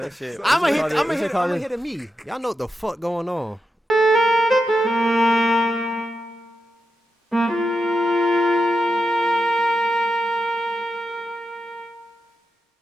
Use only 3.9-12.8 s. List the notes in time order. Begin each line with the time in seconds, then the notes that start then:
Already playing: A4
4.15 A#4
4.50 C5
4.69 A4
4.87 A#3 A#4
7.33 A#3
7.55 F4 A#4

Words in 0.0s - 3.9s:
That shit. I'm We gonna hit. I'm gonna hit. I'm gonna hit at me. Y'all know what the fuck going on.